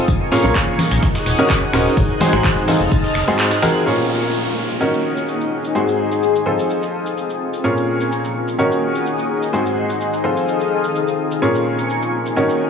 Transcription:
Already playing: F4
0.07 A#1 D#4 A#4 G#5 C#6, kick, tambourine
0.20 tambourine
0.32 A#2 C#4 F4 G#4 A#4 C#5, snare, open hi-hat, tambourine
0.44 A#1 A#2 C#4 F4 G#4 A#4 C#5, tambourine
0.50 G#4 C#5
0.55 kick, snare, clap, tambourine, high conga
0.68 tambourine
0.78 snare, open hi-hat, tambourine, high conga
0.91 A#1, snare, tambourine
1.03 C#5 F#5 D#6, kick, snare, tambourine
1.14 snare, tambourine
1.26 D#1, snare, open hi-hat, tambourine
1.39 D#3 C#4 D#4 F#4 A#4 C#5, tambourine
1.50 kick, clap, tambourine
1.62 tambourine
1.73 D#1 C#4 D#4 F#4 A#4 C5, finger snap, open hi-hat, tambourine
1.86 snare, tambourine
1.97 G#1 C5 G#5 F#6, kick, open hi-hat, tambourine
2.10 tambourine
2.20 G#2 C4 D#4 F#4 G#4 C5, open hi-hat, tambourine, high conga
2.33 G#1 G#2 C4 D#4 F#4 G#4 C5, finger snap, tambourine
2.44 kick, snare, clap, tambourine, high conga
2.56 snare, tambourine
2.68 F3 C4 D#4 F4 A4 C5 D#5 A5 F6, open hi-hat, tambourine, high conga
2.80 F1, tambourine
2.89 F4, kick, tambourine
3.04 snare, open hi-hat, tambourine
3.15 F1, finger snap, clap, open hi-hat, tambourine
3.28 G#2 C4 D#4 F#4 G#4 C5, snare, tambourine
3.39 C5 G#5 F#6, snare, clap, tambourine
3.51 snare, tambourine
3.62 C4 D#4 F#4 G#4 A#4, snare, open hi-hat, tambourine, high conga
3.75 tambourine
3.86 A#2 A#3 C#4 F4 G#4 A#4 C#5 G#5 C#6, downlifter, shaker
3.99 D#4, shaker
4.17 C#5
4.23 shaker
4.29 G#4
4.34 shaker
4.46 shaker
4.70 shaker
4.80 D#3 C#4 D#4 F#4 A#4 C#5 F#5 D#6, shaker
4.94 shaker
5.17 shaker
5.29 shaker
5.41 shaker
5.65 shaker
5.75 G#2 C4 D#4 F#4 G#4 C5 C6, shaker
5.88 shaker
6.12 shaker
6.23 shaker
6.35 shaker
6.46 F3 C4 D#4 F4 A4 C5 F5 D#6
6.59 shaker
6.70 shaker
6.77 F4
6.83 shaker
7.06 shaker
7.17 shaker
7.30 shaker
7.54 shaker
7.64 A#2 A#3 C#4 F4 G#4 A#4 C#5 G#5 C#6, shaker
7.68 D#4
7.75 G#4, shaker
8.01 shaker
8.07 C#5
8.12 shaker
8.24 shaker
8.48 shaker
8.59 D#3 C#4 D#4 F#4 A#4 C#5 F#5 D#6, shaker
8.72 shaker
8.95 shaker
9.06 shaker
9.19 shaker
9.43 shaker
9.53 G#2 C4 D#4 F#4 G#4 C5 F#5 C6, shaker
9.66 shaker
9.90 shaker
10.01 shaker
10.13 shaker
10.24 F3 C4 D#4 F4 A4 C5 F5 D#6
10.37 F4, shaker
10.48 shaker
10.61 shaker
10.84 shaker
10.95 shaker
11.08 shaker
11.31 shaker
11.42 A#2 A#3 C#4 F4 G#4 A#4 C#5 G#5 C#6, shaker
11.53 D#4 G#4, shaker
11.79 shaker
11.85 C#5
11.90 shaker
12.02 shaker
12.26 shaker
12.36 D#3 C#4 D#4 F#4 A#4 C#5 F#5 D#6, shaker
12.50 shaker

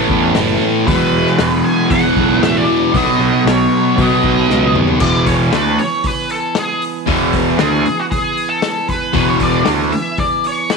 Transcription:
Already playing: A2 E3 A3 B3 C#4 A4 B4
0.10 E2, kick
0.35 F#1, snare, open hi-hat
0.85 E1 E2 B2 F#3 E4 G#4 B4, kick, open hi-hat
0.91 E3
1.13 E1
1.26 snare
1.38 E1, snare, open hi-hat
1.65 G#5
1.90 E2 B2 F#5, kick, open hi-hat
1.95 E3
2.17 B1, kick
2.42 A1 E5, snare, open hi-hat
2.58 D5
2.93 B1 B2 F#3 B3 D#4 A4 D#5, kick, open hi-hat
3.20 B1
3.45 B1 C#5, snare, open hi-hat
3.97 B2 F#3 B3, kick, open hi-hat
4.01 D#5
4.24 B1, kick
4.49 C#2, snare
4.63 high tom
4.75 D#2, mid tom
4.88 floor tom
5.00 E1 E2 B2 E3 B3 B4 D5 G#5, kick, crash
5.26 C#5, kick, open hi-hat
5.52 D2 D3 A3 D4 B4, snare, open hi-hat
5.79 C#5, open hi-hat
6.04 B4, kick, open hi-hat
6.29 A4, open hi-hat
6.55 G#4, snare, open hi-hat
6.82 open hi-hat
7.06 E1 E2 B2 E3, kick, open hi-hat
7.33 kick, open hi-hat
7.58 D2 D3 A3 D4 G#4, snare, open hi-hat
7.86 open hi-hat
8.00 F#4
8.11 G#4, kick, open hi-hat
8.37 open hi-hat
8.50 A4
8.62 snare, open hi-hat
8.89 B4, kick, open hi-hat
9.13 E1 E2 B2 E3, kick, open hi-hat
9.30 C#5
9.40 D5, kick, open hi-hat
9.65 D2 D3 A3 D4, snare, open hi-hat
9.92 E5, open hi-hat
10.18 D5, kick, open hi-hat
10.44 C#5, open hi-hat
10.70 B4, snare, open hi-hat

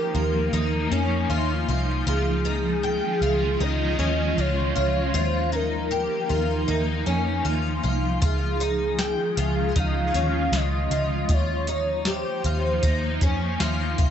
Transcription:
Already playing: F3 A#3 D#4 G4 A#4
0.15 D#2 F4
0.53 D#2 D#4
0.91 F2 C#4
1.30 D#2 F4
1.68 C2 F4
2.05 C#2 D#3 G#3 C#4 F4 G#4
2.45 D#4
2.83 G5
3.21 C#2 F4
3.60 C#2 D#4 D#5
3.99 D#2 C#4
4.38 C#2 F4 C#5
4.76 C#2 F4
5.14 D#2 F3 A#3 D#4 F4 C5
5.52 D#4 A#4
5.91 G4
6.29 D#2 F4
6.68 D#2 D#4
7.06 F2 C#4
7.45 D#2 F4
7.83 C2 F4
8.22 C#2 D#3 G#3 C#4 F4 G#4, kick, closed hi-hat
8.60 D#4, closed hi-hat
8.99 G5, snare, closed hi-hat
9.37 C#2 F4, closed hi-hat
9.76 C#2 D#4 F5, kick, closed hi-hat
10.14 D#2 C#4, closed hi-hat
10.52 C#2 F4, snare, closed hi-hat
10.57 D#5
10.90 C#2 F4, closed hi-hat
11.29 D#2 F3 A#3 D#4 F4, kick, closed hi-hat
11.34 C#5
11.67 D#4, closed hi-hat
12.05 G4, snare, closed hi-hat
12.10 C5
12.44 D#2 F4, closed hi-hat
12.83 D#2 D#4, kick, closed hi-hat
13.21 F2 C#4, kick, closed hi-hat
13.60 D#2 F4, snare, closed hi-hat
13.98 C2 F4, kick, closed hi-hat

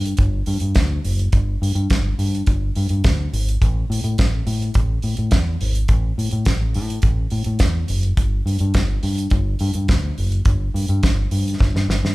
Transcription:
Already playing: G2
0.06 closed hi-hat
0.17 G1, kick, closed hi-hat
0.46 G2, open hi-hat
0.60 G2, closed hi-hat
0.75 D2, kick, snare, closed hi-hat
1.05 F#1, open hi-hat
1.19 closed hi-hat
1.32 G1, kick, closed hi-hat
1.62 G2, open hi-hat
1.75 G2, closed hi-hat
1.90 G1, kick, snare, closed hi-hat
2.19 G2, open hi-hat
2.35 closed hi-hat
2.46 G1, kick, closed hi-hat
2.75 G2, open hi-hat
2.89 G2, closed hi-hat
3.04 D2, kick, snare, closed hi-hat
3.33 G#1, open hi-hat
3.48 closed hi-hat
3.62 A1, kick, closed hi-hat
3.90 A2, open hi-hat
4.04 A2, closed hi-hat
4.18 A1, kick, snare, closed hi-hat
4.47 A2, open hi-hat
4.62 closed hi-hat
4.74 A1, kick, closed hi-hat
5.02 A2, open hi-hat
5.17 A2, closed hi-hat
5.31 E2, kick, snare, closed hi-hat
5.61 G#1, open hi-hat
5.75 closed hi-hat
5.88 A1, kick, closed hi-hat
6.18 A2, open hi-hat
6.31 A2, closed hi-hat
6.45 A1, kick, snare, closed hi-hat
6.74 A2, open hi-hat
6.90 closed hi-hat
7.02 A1, kick, closed hi-hat
7.30 A2, open hi-hat
7.44 A2, closed hi-hat
7.59 E2, kick, snare, closed hi-hat
7.88 F#1, open hi-hat
8.03 closed hi-hat
8.17 G1, kick, closed hi-hat
8.46 G2, open hi-hat
8.59 G2, closed hi-hat
8.74 G1, kick, snare, closed hi-hat
9.03 G2, open hi-hat
9.18 closed hi-hat
9.30 G1, kick, closed hi-hat
9.59 G2, open hi-hat
9.74 G2, closed hi-hat
9.88 D2, kick, snare, closed hi-hat
10.18 F#1, open hi-hat
10.32 closed hi-hat
10.45 G1, kick, closed hi-hat
10.74 G2, open hi-hat
10.88 G2, closed hi-hat
11.03 G1, kick, snare, closed hi-hat
11.31 G2, open hi-hat
11.48 closed hi-hat
11.60 G1, kick, snare
11.74 G2, snare
11.88 G1, snare
12.03 G2, snare

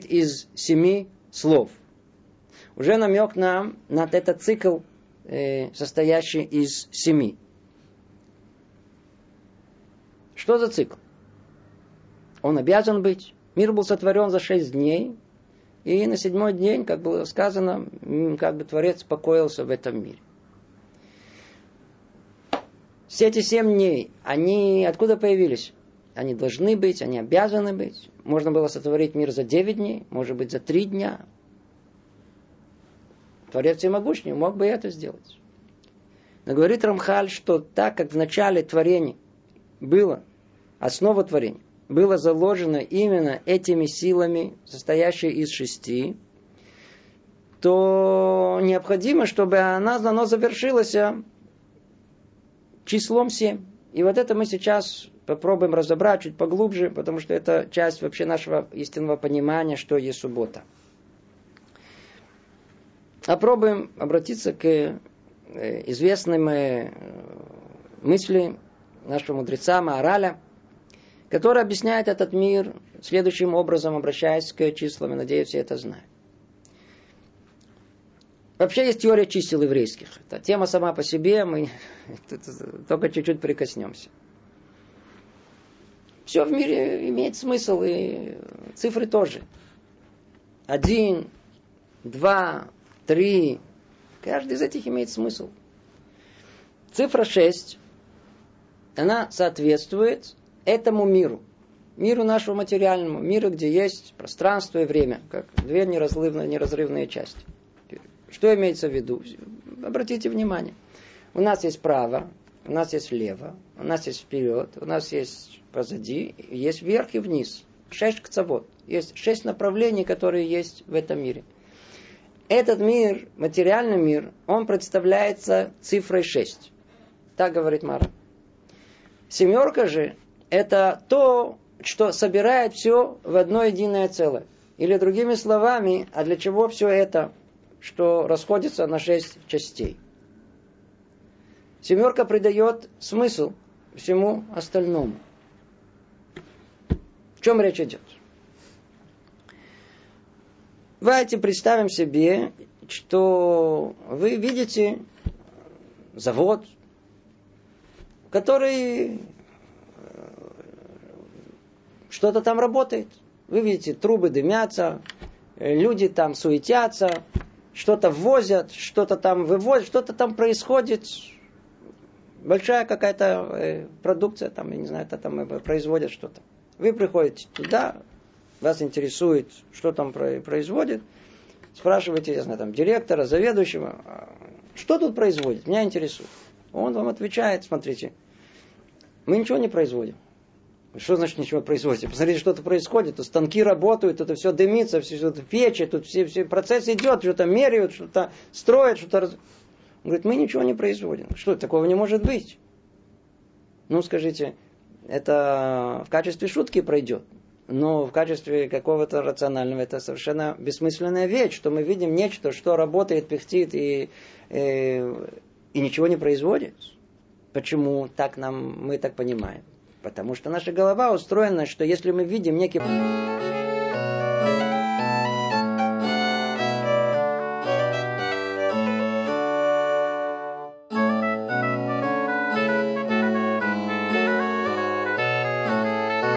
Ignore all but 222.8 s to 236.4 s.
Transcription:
222.83 A3 C#4 F#4
222.87 A2 C#4 F#4
223.02 G#4
223.27 A4
223.39 C#3 F#4 A4
223.54 G#4
223.66 A4
223.92 B2 F#4 C#5
224.20 D5
224.40 A3 E4
224.45 C#3 E4 E5
224.60 F#5
224.72 G5
224.97 B2 A5
225.25 B5
225.51 A2 C#4 A5
225.78 G5
226.00 A3 D4 F#4
226.04 C3 D4 F#5
226.58 B2 E4 E5
226.85 D5
227.12 D3 D4
227.39 F#4
227.62 B2 D4 G4
227.66 G4 C#5
227.79 D5
227.93 E5
228.18 G2 F#5
228.32 E5
228.58 D5
228.69 A2 E4 A4 C#5
228.86 B4
229.00 C#5
229.25 D3 D4 F#4 A4 D5
230.91 A3 C#4 A4
230.95 A2 C#5
231.09 D5
231.22 E5
231.48 B2 C#4 F#5
231.63 E5
231.89 D5
232.02 D3 C#5
232.28 B4
232.50 A3 C#4 A4
232.55 C#3 E4 A4
232.69 B4
232.96 C#5
233.08 A2 F#4 A4
233.22 B4
233.34 C#5
233.60 G#2 E4 B4
233.88 A4
234.09 A3 C#4 F#4 A4
234.13 F#2
234.27 B4
234.40 C#5
234.65 G#2 D5
234.77 C#5
235.06 B4
235.16 B2 A4 C#5
235.44 G#4
235.64 A3 C#4 A4
235.68 A2 F#4 A4
235.84 G#4
236.10 A4
236.22 B2 F#4

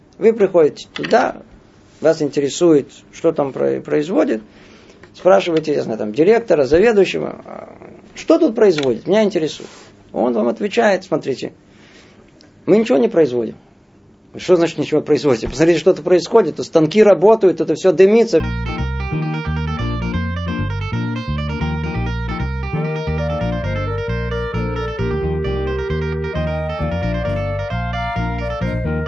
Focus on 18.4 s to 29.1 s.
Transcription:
Already playing: A#1
18.44 A#4
18.65 F3 A#3 D#4 G4 A4
18.78 C2 A#4
19.00 G4
19.11 D#3 F3 A#3 D#4 G4
19.22 A#3 D#4 G4
19.34 A#4
19.45 D#2 G4
19.56 A#4
19.67 A#3 G4 A4
19.79 A#1 F3 A#3 D4 D5
20.01 F3 A#3 D4 A#4
20.14 F2 A#3 C5
20.36 D5
20.46 F3 A#3 D4 C5
20.59 G1
20.70 A#4
20.81 A4
20.92 A#2 F3 D4 A#4
21.03 A#3 D4
21.16 C5
21.28 D2
21.38 D5
21.49 A#3 D4 A#4
21.60 D#2 F3 A#3 G4 A#4, muted clean electric guitar stroke
21.83 F3 A#3 D#4 G4 A#4
21.93 A#1 A#3 D#4 G4
22.06 A#4
22.28 F3 A#3 D#4 G4 A4
22.40 C2 A#4
22.63 G4
22.73 D#3 F3 A#3 D#4 G4 A#4 D#5
22.84 A#3 D#4 G4
22.96 A#4
23.07 D#2 G4
23.18 A#4 D5 F5
23.29 A#3 D#4 G4 A4
23.40 A#1 F3 A#3 D4 A#4
23.52 C5
23.63 G1 F3 A#3 A#4 C5 D#5, muted clean electric guitar stroke
23.74 A#3 D4 A4
23.87 A#4 D5
23.98 A#4
24.08 A#1 C5
24.31 A#4 D5
24.53 A#1 F3 A#3 A4 A#4 D5
24.57 D4 C5
24.65 A#3 D4
24.75 A4 A#4
24.80 D5
24.88 A4
24.98 A#1 F3 A#3 D4 G4 A#4
25.11 D2 G4
25.21 D#2 F3 A#3 D#4 G4
25.44 C2 F3 A#3 D#4 G4 D5
25.56 A#3 D#4 G4
25.67 C5
25.79 A#4
25.90 D#2 C5
26.02 A#4
26.12 muted clean electric guitar stroke
26.24 A#4
26.33 D#2 F3 A#3 D#4 G4 C5 D#5 G5
26.44 A#3 D#4 G4 A#4
26.69 A4
26.79 D#2 F3 A#3 D#4 D5 F5
26.83 G4
26.91 F2 A#4
27.02 A#1 F3 D4 A#4, muted clean electric guitar stroke
27.14 C5
27.24 G1 F3 A#3 D4 A#4 D5
27.29 F5
27.36 A#3 D4 A4
27.59 A#4
27.70 A#1 C5 F5 A#5
27.78 A5
27.93 D5 F5 A#5
28.16 A#1 F3 A#3 D4 A#4
28.26 A#3 D4
28.38 A#4 D5
28.43 F5
28.50 A4
28.60 A#1 F3 A#3 D4 A#4 C5
28.65 D#5
28.73 A#1
28.84 D#2 F3 A#3 D#4 G4 A#4 D#5

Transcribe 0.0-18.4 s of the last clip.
Вы приходите туда, вас интересует, что там производит, спрашиваете, я знаю, там, директора, заведующего, «А что тут производит, меня интересует. Он вам отвечает, смотрите, мы ничего не производим. Что значит ничего производите? Посмотрите, что-то происходит. Тут станки работают, это все дымится,